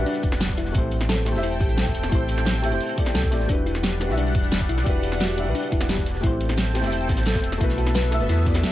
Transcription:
Already playing: analog synth pad G3 D4 F#5, felt piano G3 D4 E5
0.00 felt piano E4 F#4 B4
0.06 synth arpeggio sound D4, closed hi-hat, open hi-hat, shaker
0.15 closed hi-hat
0.23 sub bass E1, kick, closed hi-hat, shaker
0.31 snare, shaker
0.40 snare, closed hi-hat, shaker
0.49 kick, snare, closed hi-hat
0.57 synth arpeggio sound E4, snare, closed hi-hat, open hi-hat
0.66 snare, shaker
0.72 sub bass A1, felt piano A3 C4 E4, analog synth pad C4 A4 G5, kick, closed hi-hat, shaker
0.77 felt piano G4 C5
0.91 closed hi-hat
1.01 snare, closed hi-hat, shaker
1.09 synth arpeggio sound A4, snare, closed hi-hat, shaker
1.17 snare
1.25 felt piano A3 C4 E4 G4 C5, snare, closed hi-hat, open hi-hat, shaker
1.32 sub bass E1, felt piano A3 C4 E4, snare
1.36 felt piano G4 E5
1.43 synth arpeggio sound E4, closed hi-hat, shaker
1.52 closed hi-hat
1.60 sub bass A1, synth arpeggio sound G4, kick, closed hi-hat, shaker
1.69 shaker
1.78 synth arpeggio sound A4, snare, closed hi-hat, shaker
1.86 kick, snare, closed hi-hat
1.94 sub bass E1, closed hi-hat, open hi-hat
2.03 snare, shaker
2.09 sub bass A1, felt piano A3 C4 E4, synth arpeggio sound E4, kick, closed hi-hat, shaker
2.13 felt piano G4 C5
2.29 closed hi-hat
2.38 snare, closed hi-hat, shaker
2.45 snare, closed hi-hat, shaker
2.55 snare
2.62 felt piano A3 C4 E4 G4 E5, synth arpeggio sound G4, closed hi-hat, open hi-hat, shaker
2.71 sub bass E1, felt piano A3 C4 E4 G4 C5, closed hi-hat
2.81 closed hi-hat, open hi-hat, shaker
2.89 closed hi-hat
2.96 felt piano A3 C4 E4 G4 D5, kick, closed hi-hat, shaker
3.06 snare, shaker
3.14 sub bass C2, synth arpeggio sound A4, snare, closed hi-hat, shaker
3.23 kick, snare, closed hi-hat
3.31 sub bass A1, felt piano A3 C4 E4 G4 D5, snare, closed hi-hat, open hi-hat
3.40 snare, shaker
3.47 sub bass E1, felt piano G3 D4 E4, analog synth pad G3 D4 F#5, synth arpeggio sound D4, kick, closed hi-hat, shaker
3.51 felt piano F#4 B4
3.66 synth arpeggio sound E4, closed hi-hat
3.75 snare, closed hi-hat, shaker
3.83 synth arpeggio sound G4, snare, closed hi-hat, shaker
3.92 snare
3.99 felt piano G3 D4 E4 F#4 B4, snare, closed hi-hat, open hi-hat, shaker
4.06 sub bass B1, felt piano G3 D4 E4, snare
4.11 felt piano F#4 E5
4.17 synth arpeggio sound D4, closed hi-hat, shaker
4.26 closed hi-hat
4.34 sub bass E1, kick, closed hi-hat, shaker
4.43 shaker
4.52 snare, closed hi-hat, shaker
4.61 kick, snare, closed hi-hat
4.69 sub bass B1, synth arpeggio sound E4, closed hi-hat, open hi-hat
4.78 snare, shaker
4.83 sub bass E1, felt piano G3 D4 E4, kick, closed hi-hat, shaker
4.88 felt piano F#4 B4
5.03 closed hi-hat
5.12 snare, closed hi-hat, shaker
5.20 synth arpeggio sound F#4, snare, closed hi-hat, shaker
5.30 snare
5.36 felt piano G3 D4 E4 F#4 E5, closed hi-hat, open hi-hat, shaker
5.43 sub bass B1, felt piano G3 D4 E4, closed hi-hat
5.48 felt piano F#4 B4
5.55 synth arpeggio sound D4, closed hi-hat, open hi-hat, shaker
5.63 closed hi-hat
5.72 sub bass E1, synth arpeggio sound E4, kick, closed hi-hat, shaker
5.81 snare, shaker
5.89 synth arpeggio sound G4, snare, closed hi-hat, shaker
5.98 kick, snare, closed hi-hat
6.06 snare, closed hi-hat, open hi-hat
6.15 snare, shaker
6.21 sub bass A1, felt piano A3 C4 E4, analog synth pad C4 A4 G5, synth arpeggio sound E4, kick, closed hi-hat, shaker
6.25 felt piano G4 C5
6.41 closed hi-hat
6.49 snare, closed hi-hat, shaker
6.57 snare, closed hi-hat, shaker
6.66 snare
6.74 felt piano A3 C4 E4 G4 C5, synth arpeggio sound G4, snare, closed hi-hat, open hi-hat, shaker
6.81 sub bass E1, felt piano A3 C4 E4, snare, closed hi-hat
6.85 felt piano G4 E5
6.92 closed hi-hat, shaker
7.00 closed hi-hat
7.09 sub bass A1, kick, snare, closed hi-hat, shaker
7.17 snare, closed hi-hat, shaker
7.26 synth arpeggio sound A4, snare, closed hi-hat, shaker
7.34 kick, snare, closed hi-hat
7.44 sub bass E1, closed hi-hat, open hi-hat
7.52 snare, shaker
7.58 sub bass B1, felt piano A3 B3 E4, analog synth pad B3 E5, synth arpeggio sound E4, kick, closed hi-hat, shaker
7.62 felt piano F#4 B4
7.69 snare
7.78 synth arpeggio sound F#4, closed hi-hat
7.87 snare, closed hi-hat, shaker
7.94 synth arpeggio sound B4, snare, closed hi-hat, shaker
8.03 snare
8.11 felt piano A3 B3 E4 F#4 E5, snare, closed hi-hat, open hi-hat, shaker
8.19 sub bass F#1, felt piano A3 B3 E4 F#4 B4, closed hi-hat
8.29 sub bass E2, synth arpeggio sound E4, snare, closed hi-hat, shaker
8.38 snare, closed hi-hat
8.45 felt piano A3 B3 E4 F#4 D5, kick, snare, closed hi-hat, shaker
8.54 snare, closed hi-hat, shaker
8.63 snare, closed hi-hat, shaker

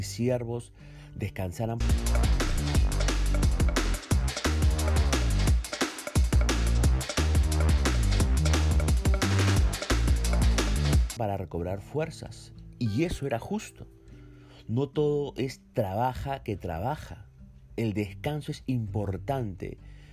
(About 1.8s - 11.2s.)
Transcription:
Already playing: detuned saw bass A#1
1.89 kick, snare, closed hi-hat
1.98 closed hi-hat
2.06 closed hi-hat, shaker
2.15 cross-stick, closed hi-hat
2.23 kick, snare, closed hi-hat
2.32 closed hi-hat
2.41 snare, closed hi-hat, shaker
2.49 cross-stick, snare, shaker
2.58 detuned saw bass D2, closed hi-hat, open hi-hat
2.66 snare, shaker
2.75 fm bass G1, kick, closed hi-hat, shaker
2.92 detuned saw bass G1, closed hi-hat, shaker
3.00 cross-stick, snare, shaker
3.08 snare, closed hi-hat, shaker
3.17 closed hi-hat
3.26 detuned saw bass G1, closed hi-hat
3.34 cross-stick, closed hi-hat
3.43 detuned saw bass F1, kick, closed hi-hat, shaker
3.51 closed hi-hat
3.59 kick, closed hi-hat
3.68 cross-stick
3.77 snare, closed hi-hat, shaker
3.85 snare, shaker
3.94 cross-stick, closed hi-hat
4.03 shaker
4.11 detuned saw bass C2, kick, closed hi-hat, shaker
4.28 snare, closed hi-hat, shaker
4.37 cross-stick, snare, shaker
4.44 detuned saw bass D#2, snare, closed hi-hat, shaker
4.62 kick, snare, closed hi-hat
4.71 closed hi-hat
4.78 closed hi-hat, shaker
4.88 cross-stick, closed hi-hat
4.96 kick, snare, closed hi-hat
5.05 closed hi-hat
5.13 snare, closed hi-hat, shaker
5.22 cross-stick, snare, shaker
5.30 detuned saw bass G1, closed hi-hat, open hi-hat
5.38 snare, shaker
5.47 kick, closed hi-hat, shaker
5.64 closed hi-hat, shaker
5.72 cross-stick, snare, shaker
5.81 snare, closed hi-hat, shaker
5.90 closed hi-hat
5.98 closed hi-hat
6.07 cross-stick, closed hi-hat
6.16 kick, closed hi-hat, shaker
6.24 closed hi-hat
6.33 detuned saw bass A#1, kick, closed hi-hat
6.41 cross-stick
6.49 snare, closed hi-hat, shaker
6.58 snare, shaker
6.66 cross-stick, closed hi-hat
6.75 shaker
6.84 detuned saw bass C2, kick, closed hi-hat, shaker
7.01 snare, closed hi-hat, shaker
7.09 cross-stick, snare, shaker
7.17 detuned saw bass D#2, snare, closed hi-hat, shaker
7.35 kick, snare, closed hi-hat
7.43 closed hi-hat
7.52 closed hi-hat, shaker
7.60 cross-stick, closed hi-hat
7.69 kick, snare, closed hi-hat
7.78 closed hi-hat
7.86 snare, closed hi-hat, shaker
7.94 cross-stick, snare, shaker
8.03 detuned saw bass G1, closed hi-hat, open hi-hat
8.11 snare, shaker
8.20 detuned saw bass C2, kick, closed hi-hat, shaker
8.37 fm bass D#2, closed hi-hat, shaker
8.46 cross-stick, snare, closed hi-hat, shaker
8.54 snare, closed hi-hat, shaker
8.63 closed hi-hat, shaker
8.71 kick, closed hi-hat
8.80 cross-stick, closed hi-hat
8.88 kick, closed hi-hat, swell, shaker
8.97 closed hi-hat
9.05 kick, closed hi-hat
9.14 cross-stick, closed hi-hat
9.22 fm bass G2, snare, closed hi-hat, shaker
9.30 snare, closed hi-hat, shaker
9.39 snare, closed hi-hat
9.48 snare, closed hi-hat, shaker
9.56 detuned saw bass G1, kick, closed hi-hat, shaker
9.73 snare, closed hi-hat, shaker
9.82 cross-stick, snare, shaker
9.90 detuned saw bass A#1, snare, closed hi-hat, shaker
10.07 kick, snare, closed hi-hat
10.16 closed hi-hat
10.25 closed hi-hat, shaker
10.33 cross-stick, closed hi-hat
10.42 kick, snare, closed hi-hat
10.50 detuned saw bass A1, closed hi-hat
10.58 snare, closed hi-hat, shaker
10.66 cross-stick, snare, shaker
10.76 detuned saw bass D2, closed hi-hat, open hi-hat
10.84 snare, shaker
10.93 kick, closed hi-hat, shaker
11.10 closed hi-hat, shaker

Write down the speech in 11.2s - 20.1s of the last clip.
para recobrar fuerzas. Y eso era justo. No todo es trabaja que trabaja. El descanso es importante